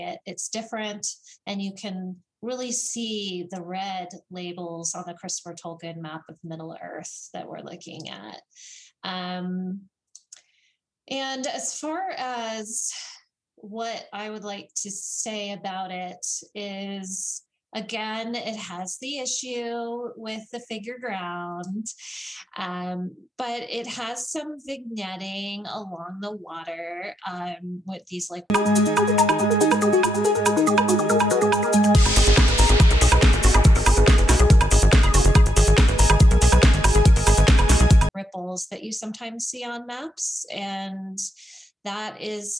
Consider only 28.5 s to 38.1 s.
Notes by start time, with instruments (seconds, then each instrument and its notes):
Already playing: analog synth pad G#4 D#5 G#5
28.54 synth arpeggio sound G#4, analog synth lead G#4, cabasa, high woodblock
28.65 analog synth lead G#3, cabasa
28.76 analog synth lead G#3, synth arpeggio sound G#4, cabasa
28.86 analog synth lead D#4, cabasa
28.96 analog synth lead G#3, synth arpeggio sound G#4, cabasa, high woodblock
29.07 analog synth lead G#3, synth arpeggio sound B4, cabasa
29.18 analog synth lead G#3, synth arpeggio sound A#5, cabasa
29.29 analog synth lead D#4, synth arpeggio sound G#4, cabasa, high woodblock
29.39 analog synth lead G#3, synth arpeggio sound G#4, cabasa
29.50 analog synth lead G#3, synth arpeggio sound A#4, cabasa
29.61 analog synth lead D#4, synth arpeggio sound G#4, cabasa
29.71 analog synth lead G#3, synth arpeggio sound B4, cabasa, high woodblock
29.81 analog synth lead G#3, synth arpeggio sound G#4, cabasa
29.93 analog synth lead F#4, cabasa
30.03 analog synth lead G#3, synth arpeggio sound F#4, cabasa, high woodblock
30.14 analog synth lead G#3, synth arpeggio sound G#4, cabasa
30.25 analog synth lead G#4, synth arpeggio sound A#4, cabasa
30.35 analog synth lead G#3, synth arpeggio sound A#4, cabasa
30.46 analog synth lead G#3, synth arpeggio sound G#4, cabasa, high woodblock
30.56 analog synth lead D#4, synth arpeggio sound B4, cabasa
30.67 analog synth lead G#3, synth arpeggio sound G#4, cabasa
30.77 analog synth lead G#3, synth arpeggio sound B4, cabasa, high woodblock
30.88 analog synth lead G#3, synth arpeggio sound F#4, cabasa
30.99 analog synth lead D#4, synth arpeggio sound G#4, cabasa
31.09 analog synth lead G#3, synth arpeggio sound A#4, cabasa
31.20 analog synth lead G#3, cabasa, high woodblock
31.30 analog synth lead F#4, synth arpeggio sound B4, cabasa
31.41 analog synth lead G#3, synth arpeggio sound G#4, cabasa
31.52 analog synth lead G#3, synth arpeggio sound G#5, cabasa, high woodblock
31.62 synth arpeggio sound G#4, analog synth lead A#4, cabasa
31.73 analog synth lead G#3, synth arpeggio sound G#5, cabasa
31.84 analog synth lead G#3, synth arpeggio sound G#5, cabasa
31.95 synth arpeggio sound G#4, analog synth pad G#4, kick, closed hi-hat, crash, downlifter, cabasa
32.05 analog synth bass G#1, closed hi-hat, cabasa, high woodblock
32.16 analog synth bass G#1, synth arpeggio sound G#4, open hi-hat, cabasa
32.26 analog synth bass G#1, analog synth pad D#5, closed hi-hat, cabasa
32.37 synth arpeggio sound G#4, kick, snare, closed hi-hat, cabasa, high woodblock
32.48 analog synth bass G#1, synth arpeggio sound B4, closed hi-hat, cabasa
32.58 analog synth bass G#1, synth arpeggio sound A#5, open hi-hat, cabasa
32.69 analog synth bass G#1, synth arpeggio sound G#4, analog synth pad G#5, closed hi-hat, cabasa
32.80 synth arpeggio sound G#4, kick, closed hi-hat, cabasa, high woodblock
32.90 analog synth bass B1, synth arpeggio sound A#4, closed hi-hat, cabasa
33.01 analog synth bass B1, synth arpeggio sound G#4, open hi-hat, cabasa
33.12 analog synth bass B1, synth arpeggio sound B4, closed hi-hat, cabasa, high woodblock
33.22 synth arpeggio sound G#4, kick, snare, closed hi-hat, cabasa
33.33 analog synth bass G#1, closed hi-hat, cabasa
33.43 analog synth bass G#1, synth arpeggio sound F#4, open hi-hat, cabasa
33.54 analog synth bass G#1, synth arpeggio sound G#4, closed hi-hat, cabasa, high woodblock
33.64 synth arpeggio sound A#4, kick, closed hi-hat, cabasa
33.75 analog synth bass G#1, synth arpeggio sound A#4, open hi-hat, cabasa
33.86 analog synth bass G#1, synth arpeggio sound G#4, open hi-hat, cabasa, high woodblock
33.97 analog synth bass G#1, synth arpeggio sound B4, closed hi-hat, cabasa
34.08 synth arpeggio sound G#4, kick, snare, closed hi-hat, cabasa
34.18 analog synth bass F#1, synth arpeggio sound B4, closed hi-hat, cabasa
34.29 analog synth bass B1, synth arpeggio sound F#4, snare, open hi-hat, cabasa, high woodblock
34.39 analog synth bass B1, synth arpeggio sound G#4, closed hi-hat, cabasa
34.50 synth arpeggio sound A#4, kick, closed hi-hat, cabasa
34.61 analog synth bass G#1, closed hi-hat, cabasa, high woodblock
34.71 analog synth bass G#1, synth arpeggio sound G#4, open hi-hat, cabasa
34.82 analog synth bass G#1, closed hi-hat, cabasa
34.93 synth arpeggio sound G#4, kick, snare, closed hi-hat, cabasa
35.03 analog synth bass F#1, synth arpeggio sound G#4, closed hi-hat, cabasa, high woodblock
35.14 analog synth bass F#1, synth arpeggio sound F#4, open hi-hat, cabasa
35.25 analog synth bass F#1, closed hi-hat, cabasa
35.35 synth arpeggio sound G#4, kick, closed hi-hat, cabasa, high woodblock
35.46 analog synth bass G#1, closed hi-hat, cabasa
35.57 analog synth bass G#1, synth arpeggio sound G#4, open hi-hat, cabasa
35.67 analog synth bass G#1, closed hi-hat, cabasa
35.78 synth arpeggio sound G#4, kick, snare, closed hi-hat, cabasa, high woodblock
35.88 analog synth bass G#1, synth arpeggio sound B4, closed hi-hat, cabasa
35.99 analog synth bass G#1, synth arpeggio sound A#5, open hi-hat, cabasa
36.09 analog synth bass G#1, synth arpeggio sound G#4, cabasa, high woodblock
36.20 synth arpeggio sound G#4, kick, closed hi-hat, cabasa
36.31 analog synth bass B1, synth arpeggio sound A#4, closed hi-hat, cabasa
36.41 analog synth bass B1, synth arpeggio sound G#4, open hi-hat, cabasa
36.52 analog synth bass B1, synth arpeggio sound B4, closed hi-hat, cabasa, high woodblock
36.63 synth arpeggio sound G#4, kick, snare, closed hi-hat, cabasa
36.74 analog synth bass G#1, closed hi-hat, cabasa
36.84 analog synth bass G#1, synth arpeggio sound F#4, open hi-hat, cabasa, high woodblock
36.94 analog synth bass G#1, synth arpeggio sound G#4, closed hi-hat, cabasa
37.05 synth arpeggio sound A#4, kick, closed hi-hat, cabasa
37.16 analog synth bass G#1, synth arpeggio sound A#4, open hi-hat, cabasa
37.26 analog synth bass G#1, synth arpeggio sound G#4, open hi-hat, cabasa, high woodblock
37.37 analog synth bass G#1, synth arpeggio sound B4, closed hi-hat, cabasa
37.48 synth arpeggio sound G#4, kick, snare, closed hi-hat, cabasa
37.58 analog synth bass F#1, synth arpeggio sound B4, closed hi-hat, cabasa, high woodblock
37.69 analog synth bass B1, synth arpeggio sound F#4, snare, open hi-hat, cabasa
37.80 analog synth bass B1, synth arpeggio sound G#4, closed hi-hat, cabasa
37.90 synth arpeggio sound A#4, kick, closed hi-hat, cabasa
38.01 analog synth bass G#1, closed hi-hat, cabasa, high woodblock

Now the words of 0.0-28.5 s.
it. It's different, and you can really see the red labels on the Christopher Tolkien map of Middle Earth that we're looking at. Um, and as far as what I would like to say about it is again, it has the issue with the figure ground, um, but it has some vignetting along the water um, with these like